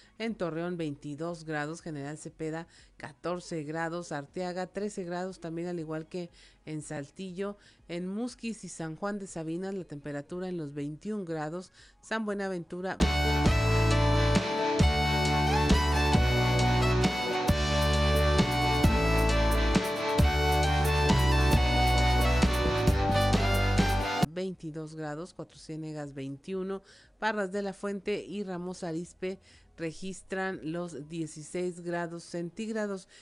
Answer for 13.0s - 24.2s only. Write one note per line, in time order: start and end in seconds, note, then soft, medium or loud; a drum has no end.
13.00 13.41 D2 medium
13.00 13.43 D3 medium
13.00 13.23 A3 medium
13.00 13.42 D4 medium
13.00 13.23 D4 medium
13.00 13.42 F#4 medium
13.00 13.45 F#4 loud
13.00 13.42 A4 medium
13.00 13.24 A4 medium
13.00 13.42 D5 medium
13.00 13.42 F#5 loud
13.00 snare medium
13.00 closed hi-hat medium
13.25 13.48 D4 soft
13.25 13.47 F#4 soft
13.25 13.46 A4 medium
13.45 14.31 A1 loud
13.45 13.91 A2 medium
13.45 13.91 D3 medium
13.45 13.91 A3 medium
13.45 14.77 D4 medium
13.45 14.77 E4 medium
13.45 14.77 A4 medium
13.45 14.78 D5 medium
13.45 13.93 E5 loud
13.45 kick loud
13.45 closed hi-hat medium
13.49 13.92 D4 medium
13.49 13.92 E4 medium
13.49 13.94 A4 medium
13.67 13.90 A3 medium
13.67 13.91 D4 medium
13.67 13.91 E4 medium
13.89 14.35 D3 medium
13.89 14.13 A3 medium
13.89 14.14 D4 medium
13.89 14.58 D5 medium
13.89 closed hi-hat medium
13.93 14.13 E4 medium
13.93 14.12 A4 medium
14.14 14.34 A3 soft
14.14 14.35 D4 soft
14.14 14.36 E4 soft
14.14 14.36 A4 soft
14.34 14.78 A2 loud
14.34 14.79 D3 loud
14.34 14.58 A3 medium
14.34 14.82 D4 loud
14.34 14.57 E4 medium
14.34 14.56 A4 medium
14.34 snare medium
14.34 closed hi-hat medium
14.58 14.80 A3 soft
14.58 14.81 D4 medium
14.58 14.81 E4 medium
14.58 14.80 A4 medium
14.79 15.66 D2 loud
14.79 15.25 D3 medium
14.79 15.23 A3 medium
14.79 16.12 D4 medium
14.79 15.05 D4 medium
14.79 16.12 F#4 medium
14.79 15.26 F#4 medium
14.79 16.12 A4 medium
14.79 15.26 A4 medium
14.79 16.12 D5 medium
14.79 15.48 F#5 loud
14.79 kick loud
14.79 closed hi-hat medium
15.03 15.25 A3 medium
15.03 15.27 D4 medium
15.03 15.28 F#4 medium
15.25 15.68 D3 medium
15.25 15.68 A3 medium
15.25 15.70 D4 medium
15.25 15.71 F#4 medium
15.25 15.71 A4 medium
15.25 closed hi-hat medium
15.47 15.69 A3 medium
15.47 15.71 D4 medium
15.47 15.72 F#4 medium
15.47 15.69 A5 loud
15.69 16.11 D2 medium
15.69 16.13 D3 loud
15.69 15.92 A3 medium
15.69 15.92 D4 medium
15.69 15.93 F#4 medium
15.69 15.92 A4 medium
15.69 15.92 B5 loud
15.69 snare medium
15.69 closed hi-hat medium
15.93 16.15 D4 soft
15.93 16.16 F#4 soft
15.93 16.15 A4 medium
15.93 16.13 A5 loud
16.12 17.00 B1 loud
16.12 16.60 B2 medium
16.12 17.48 F#3 medium
16.12 16.58 B3 medium
16.12 17.46 D4 medium
16.12 17.46 F#4 medium
16.12 17.47 B4 medium
16.12 17.47 D5 medium
16.12 16.81 F#5 loud
16.12 kick loud
16.12 closed hi-hat medium
16.17 16.60 D4 medium
16.17 16.61 F#4 medium
16.17 16.61 B4 medium
16.37 16.62 D4 medium
16.37 16.63 F#4 medium
16.41 16.60 B3 medium
16.59 17.04 F#3 medium
16.59 17.03 B3 medium
16.59 17.05 D4 medium
16.59 17.05 F#4 medium
16.59 17.06 B4 medium
16.59 closed hi-hat medium
16.81 17.04 B3 medium
16.81 17.06 D4 medium
16.81 17.06 F#4 medium
16.81 16.92 E5 medium
17.01 17.47 B2 medium
17.01 17.47 F#3 loud
17.01 17.27 B3 medium
17.01 17.27 D4 medium
17.01 17.34 F#5 loud
17.01 snare loud
17.01 closed hi-hat medium
17.06 17.27 F#4 medium
17.06 17.25 B4 medium
17.26 17.49 B3 soft
17.26 17.49 D4 soft
17.26 17.50 F#4 soft
17.26 17.49 B4 medium
17.48 18.35 D2 loud
17.48 17.94 D3 medium
17.48 17.93 A3 medium
17.48 18.13 D4 medium
17.48 17.94 D4 medium
17.48 18.13 F#4 medium
17.48 17.94 F#4 medium
17.48 18.14 A4 medium
17.48 17.96 A4 medium
17.48 18.40 D5 loud
17.48 18.13 D5 medium
17.48 kick loud
17.48 crash loud
17.48 shaker loud
17.70 17.94 A3 medium
17.70 17.95 D4 medium
17.70 17.95 F#4 medium
17.82 shaker medium
17.93 18.36 D3 medium
17.93 18.16 A3 medium
17.93 18.17 D4 medium
17.93 18.17 F#4 medium
17.93 18.16 A4 medium
17.93 closed hi-hat medium
17.93 shaker soft
18.14 18.82 D4 medium
18.14 18.83 F#4 medium
18.14 18.82 A4 medium
18.14 18.39 A4 medium
18.14 18.83 D5 medium
18.14 shaker loud
18.19 18.39 A3 medium
18.19 18.40 D4 soft
18.19 18.40 F#4 medium
18.37 18.80 B1 loud
18.37 18.82 D3 medium
18.37 18.62 A3 medium
18.37 18.62 D4 medium
18.37 18.84 F#4 loud
18.37 18.85 F#5 loud
18.37 snare medium
18.37 closed hi-hat medium
18.51 shaker medium
18.61 18.84 D4 soft
18.61 18.85 F#4 soft
18.61 18.84 A4 medium
18.61 shaker soft
18.74 shaker soft
18.83 19.70 A1 loud
18.83 19.29 A2 medium
18.83 19.29 D3 medium
18.83 19.29 A3 medium
18.83 20.16 D4 medium
18.83 19.31 D4 medium
18.83 20.16 E4 medium
18.83 19.30 E4 medium
18.83 19.32 A4 medium
18.83 20.16 D5 medium
18.83 19.31 E5 medium
18.83 kick loud
18.83 closed hi-hat medium
18.83 shaker loud
19.05 19.28 A3 medium
19.05 19.30 D4 medium
19.05 19.30 E4 medium
19.18 shaker medium
19.28 19.72 D3 medium
19.28 19.52 A3 medium
19.28 19.53 D4 medium
19.28 19.52 E4 medium
19.28 19.96 D5 medium
19.28 closed hi-hat medium
19.28 shaker soft
19.33 19.51 A4 medium
19.52 19.73 A3 soft
19.52 19.74 D4 soft
19.52 19.75 E4 soft
19.52 19.74 A4 medium
19.52 shaker loud
19.72 20.16 A2 medium
19.72 20.16 D3 loud
19.72 19.96 A3 medium
19.72 19.97 D4 medium
19.72 19.96 E4 medium
19.72 snare medium
19.72 closed hi-hat medium
19.77 19.95 A4 medium
19.84 shaker medium
19.96 20.17 A3 soft
19.96 20.18 D4 medium
19.96 20.19 E4 medium
19.96 20.18 A4 medium
19.96 shaker soft
20.09 shaker soft
20.18 21.05 D2 loud
20.18 20.63 D3 medium
20.18 20.62 A3 medium
20.18 21.50 D4 medium
20.18 20.64 D4 medium
20.18 21.49 F#4 medium
20.18 20.65 F#4 medium
20.18 21.51 A4 medium
20.18 20.64 A4 medium
20.18 21.50 D5 medium
20.18 20.65 F#5 loud
20.18 kick loud
20.18 closed hi-hat medium
20.18 shaker medium
20.40 20.62 A3 medium
20.40 20.64 D4 medium
20.40 20.65 F#4 medium
20.52 shaker medium
20.62 21.04 D3 medium
20.62 20.86 A3 medium
20.62 20.86 D4 medium
20.62 20.86 F#4 medium
20.62 20.84 A4 medium
20.62 20.85 G5 loud
20.62 closed hi-hat medium
20.62 shaker soft
20.85 21.06 A3 medium
20.85 21.09 D4 soft
20.85 21.09 F#4 medium
20.85 21.08 A4 medium
20.85 21.11 A5 loud
20.85 shaker loud
21.05 21.50 D3 loud
21.05 21.31 A3 medium
21.05 21.33 B5 loud
21.05 closed hi-hat medium
21.10 21.50 C2 loud
21.10 21.32 D4 medium
21.10 21.31 F#4 medium
21.10 21.29 A4 medium
21.10 snare medium
21.19 shaker medium
21.31 21.53 D4 soft
21.31 21.53 F#4 soft
21.31 21.53 A4 medium
21.31 21.58 A5 loud
21.31 shaker soft
21.40 shaker soft
21.51 22.39 B1 loud
21.51 21.98 B2 medium
21.51 21.98 F#3 medium
21.51 21.96 B3 medium
21.51 22.18 D4 medium
21.51 21.97 D4 medium
21.51 22.17 F#4 medium
21.51 21.98 F#4 medium
21.51 22.18 B4 medium
21.51 22.20 D5 medium
21.51 kick loud
21.51 closed hi-hat medium
21.51 shaker loud
21.55 21.98 B4 medium
21.55 22.26 F#5 loud
21.74 21.96 B3 medium
21.74 21.98 D4 medium
21.74 21.99 F#4 medium
21.87 shaker medium
21.96 22.42 F#3 medium
21.96 22.20 B3 medium
21.96 22.20 D4 medium
21.96 22.19 F#4 medium
21.96 22.18 B4 medium
21.96 closed hi-hat medium
22.10 shaker soft
22.19 22.86 D4 medium
22.19 22.43 D4 medium
22.19 22.87 F#4 soft
22.19 22.43 F#4 medium
22.19 22.87 B4 soft
22.19 22.43 B4 soft
22.19 22.87 C#6 medium
22.19 shaker medium
22.23 22.42 B3 soft
22.23 22.45 E5 medium
22.42 22.64 B1 medium
22.42 22.86 B2 medium
22.42 22.87 F#3 medium
22.42 22.66 B3 medium
22.42 22.66 D4 medium
22.42 22.64 F#4 medium
22.42 snare medium
22.42 closed hi-hat medium
22.42 shaker soft
22.46 22.63 B4 medium
22.46 22.76 D5 medium
22.54 shaker medium
22.64 22.86 A1 medium
22.64 22.88 B3 soft
22.64 22.87 D4 soft
22.64 22.88 F#4 medium
22.64 22.88 B4 medium
22.78 shaker soft
22.87 23.08 G1 loud
22.87 24.01 G2 medium
22.87 23.31 G3 medium
22.87 24.20 D4 medium
22.87 23.33 D4 medium
22.87 24.20 G4 medium
22.87 23.33 G4 medium
22.87 24.21 B4 medium
22.87 23.34 B4 medium
22.87 24.21 D5 medium
22.87 kick loud
22.87 closed hi-hat medium
22.87 shaker medium
23.09 23.96 G1 medium
23.09 23.54 B3 medium
23.09 shaker soft
23.15 23.33 D5 loud
23.21 shaker medium
23.32 23.55 G3 medium
23.32 23.56 G4 medium
23.32 23.54 B4 medium
23.32 23.77 F5 loud
23.32 snare medium
23.32 closed hi-hat medium
23.32 shaker soft
23.54 24.01 B3 medium
23.54 23.78 D4 soft
23.54 23.78 G4 soft
23.54 23.78 B4 soft
23.54 shaker medium
23.78 24.00 G3 medium
23.78 24.01 D4 medium
23.78 24.00 G4 medium
23.78 23.98 B4 medium
23.78 24.00 G5 medium
23.78 snare medium
23.78 closed hi-hat medium
23.78 shaker soft
23.89 shaker medium
24.00 24.24 B3 medium
24.00 24.23 D4 soft
24.00 24.23 G4 soft
24.00 24.23 B4 medium
24.00 24.25 F5 medium
24.00 shaker soft
24.21 24.25 C#4 medium
24.21 24.25 E4 medium
24.21 24.25 A4 medium
24.21 24.25 C#5 medium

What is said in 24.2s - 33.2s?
22 grados, Cuatro Ciénegas 21, Parras de la Fuente y Ramos Arispe registran los 16 grados centígrados.